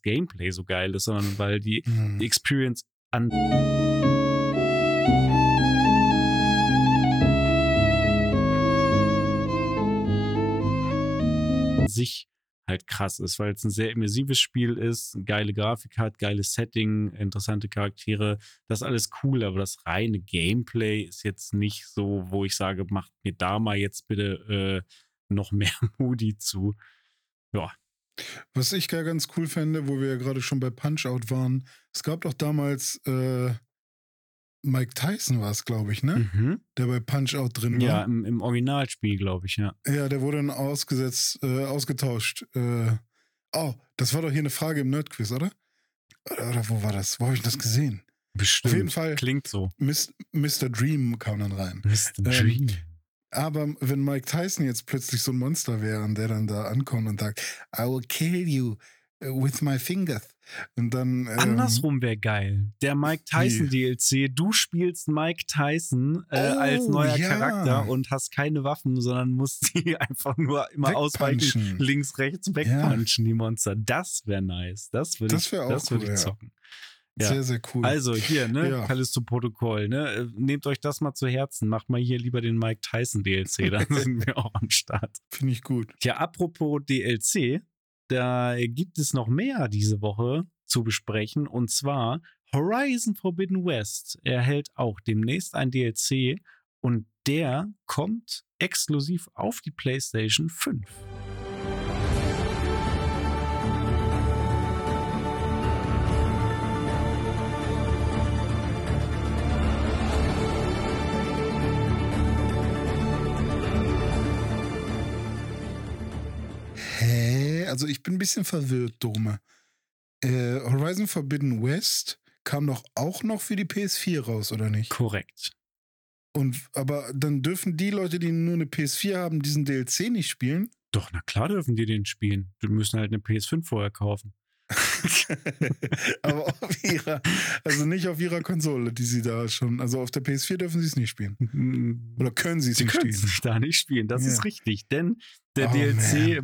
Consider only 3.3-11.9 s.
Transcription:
Already playing: grand piano C#2 C#3 A3 D#4, violin F#5
3.52 grand piano C#3, violin D#5
3.79 grand piano D#4
4.03 grand piano C#3, violin C#5
4.29 grand piano D#4
4.55 grand piano F#4, violin E5
4.82 grand piano D#4
5.05 grand piano C2, violin F#5
5.30 grand piano D#4, violin A5
5.57 grand piano C3, violin G#5
5.84 grand piano G#3, violin A5
6.11 grand piano D#4, violin G#5
6.39 grand piano G#3
6.68 grand piano C3
6.86 violin A5
6.94 grand piano D#4, violin G#5
7.04 violin F#5
7.11 violin G#5
7.21 grand piano C#2, violin E5
7.48 grand piano E4
7.76 grand piano G#2
8.04 grand piano G#3
8.32 grand piano G#1, violin C#5
8.62 grand piano E4
8.92 grand piano G#2
9.21 grand piano G#3
9.48 grand piano E4, violin C5
9.77 grand piano G#3, violin A4
10.07 grand piano G#2, violin G#4
10.35 grand piano E4, violin A4
10.62 grand piano G#1, violin C5
10.91 grand piano D#4, violin C#5
11.19 grand piano D#2, violin D#5
11.49 grand piano C4
11.78 grand piano C#2, violin E5

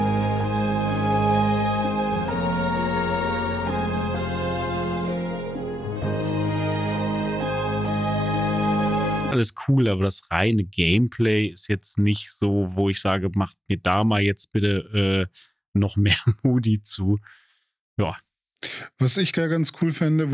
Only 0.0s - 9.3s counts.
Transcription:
Already playing: double bass section G#1, felt piano G#2 G#3 C4 D#4 G#4 C5 D#5 G#5, harp G#2 G#3 D#4 C6, cello section G#2, french horn section G#3, clarinet G#4, viola section A#4, violin section C5 G#5, flute G#5
0.19 felt piano G#3
0.40 felt piano D#3 G#5, french horn section G#3, clarinet G#4, viola section C5, violin section C5, flute G#5
0.44 violin section G#5
0.66 felt piano G#3
0.88 viola section C#4, felt piano D#4
1.14 felt piano G#4
1.34 felt piano C5, viola section D#5
1.60 felt piano G#4
1.82 felt piano C4, viola section C5
2.07 harp F2, felt piano G#3
2.16 harp G#3 F4
2.25 harp G#4, felt piano A#5
2.29 double bass section F1, cello section F2, felt piano F2, french horn section A#3, clarinet A#4, viola section A#4, violin section C#5 A#5, flute A#5
2.54 felt piano G#3
2.76 felt piano F4, viola section G#4
2.98 felt piano G#4
3.22 viola section G4, felt piano G#4
3.46 felt piano G#4
3.67 french horn section G#3, felt piano C4 G#5, clarinet G#4, viola section C5, violin section C5 G#5, flute G#5
3.91 felt piano G#3
4.13 felt piano C3 F5, french horn section F3, clarinet F4, violin section G#4 F5, flute F5
4.38 felt piano G#3
4.62 felt piano F4
4.86 felt piano G#4
5.08 viola section A#4, felt piano C5
5.32 felt piano G#4
5.55 felt piano C4, viola section G#4
5.79 harp G#2, felt piano G#3
5.87 harp G#3
5.92 harp D#4
5.96 harp C5
6.01 double bass section G#1, cello section G#2, timpani G#2, felt piano G#2 D#5, french horn section D#3, clarinet D#4, violin section G#4 D#5, viola section C5, flute D#5
6.26 felt piano G#3
6.47 felt piano D#4, viola section A#4
6.71 felt piano G#4
6.93 viola section C5, felt piano C5
7.18 felt piano G#4
7.39 french horn section G#3, felt piano C4 G#5, clarinet G#4, violin section C5 G#5, flute G#5
7.65 felt piano G#3
7.85 felt piano D#3 G#5, french horn section G#3, clarinet G#4, violin section C5 G#5, viola section D#5, flute G#5
8.10 felt piano G#3
8.33 felt piano D#4
8.55 felt piano G#4
8.78 viola section C#4, felt piano C5
9.24 felt piano C4, viola section C5

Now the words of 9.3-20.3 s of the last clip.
alles cool, aber das reine Gameplay ist jetzt nicht so, wo ich sage, macht mir da mal jetzt bitte äh, noch mehr Moody zu. Ja, Was ich gar ganz cool fände,